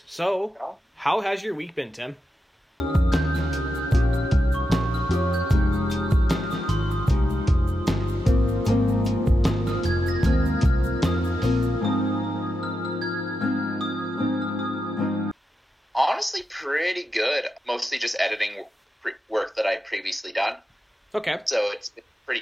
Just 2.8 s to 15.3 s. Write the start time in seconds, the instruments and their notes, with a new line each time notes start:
Already playing: nylon-string guitar D#3 C#4 F4 G4, glockenspiel D#6
2.90 glockenspiel F6
2.94 picked electric bass F2, glockenspiel D#6, kick, shaker
3.12 picked electric bass D#2, glockenspiel G6, snare, closed hi-hat, shaker
3.34 glockenspiel F6, snare, shaker
3.53 picked electric bass C#2, closed hi-hat, shaker
3.75 glockenspiel G6, shaker
3.91 picked electric bass A#1, nylon-string guitar D#3 C#4 F4 G4, kick, closed hi-hat, shaker
4.13 glockenspiel F6, shaker
4.31 picked electric bass C2, kick, closed hi-hat
4.52 glockenspiel C#6, shaker
4.70 picked electric bass A#1, glockenspiel D#6, snare, closed hi-hat, shaker
4.94 glockenspiel F6, shaker
5.09 picked electric bass F2, nylon-string guitar F4 G4, closed hi-hat, shaker
5.14 nylon-string guitar C#4
5.33 glockenspiel G6, shaker
5.49 picked electric bass F1, nylon-string guitar F3 G#3 D#4, glockenspiel F6, kick, closed hi-hat, shaker
5.55 nylon-string guitar G4
5.72 glockenspiel D#6, shaker
5.90 glockenspiel D#6, closed hi-hat, shaker
6.10 picked electric bass G#1, glockenspiel F6, kick, shaker
6.30 glockenspiel D#6, snare, closed hi-hat, shaker
6.51 glockenspiel D#6, snare, shaker
6.69 picked electric bass G#1, glockenspiel C6, closed hi-hat, shaker
6.91 glockenspiel D#6, shaker
7.07 picked electric bass C2, nylon-string guitar F3 G#3 D#4 G4, kick, closed hi-hat, shaker
7.30 shaker
7.47 picked electric bass F1, kick, closed hi-hat
7.67 shaker
7.87 picked electric bass G1, snare, closed hi-hat, shaker
8.08 shaker
8.25 picked electric bass G#1, nylon-string guitar F3 A#3 C4, kick, closed hi-hat, shaker
8.48 shaker
8.65 picked electric bass G#1, nylon-string guitar G#2 F3 A#3, closed hi-hat, shaker
8.70 nylon-string guitar C4
8.88 shaker
9.05 closed hi-hat, shaker
9.26 picked electric bass G1, kick, shaker
9.44 picked electric bass G#1, glockenspiel D#6, snare, closed hi-hat, shaker
9.67 glockenspiel F6, snare, shaker
9.83 picked electric bass F1, glockenspiel G#6, closed hi-hat, shaker
10.06 glockenspiel A#6, shaker
10.23 picked electric bass D#2, nylon-string guitar G#2 F3 A#3 C4, glockenspiel F6, kick, closed hi-hat, shaker
10.46 shaker
10.61 picked electric bass C2, kick, closed hi-hat, shaker
10.66 glockenspiel F6
10.84 shaker
11.02 picked electric bass F2, glockenspiel D#6, snare, closed hi-hat, shaker
11.24 shaker
11.42 picked electric bass A#1, nylon-string guitar F3 A#3 C4, open hi-hat, shaker
11.62 shaker
11.81 nylon-string guitar G#2 F3 C4, glockenspiel D#6
11.86 nylon-string guitar D#4
12.63 glockenspiel F6
12.85 glockenspiel F6
13.02 glockenspiel G#6
13.40 nylon-string guitar G#2 F3 C4 D#4, glockenspiel F6
13.81 glockenspiel D#6
14.17 nylon-string guitar G#2 F3 C4 D#4
14.42 glockenspiel F6
14.59 glockenspiel D#6
14.97 nylon-string guitar G#2 F3 C4
15.02 nylon-string guitar D#4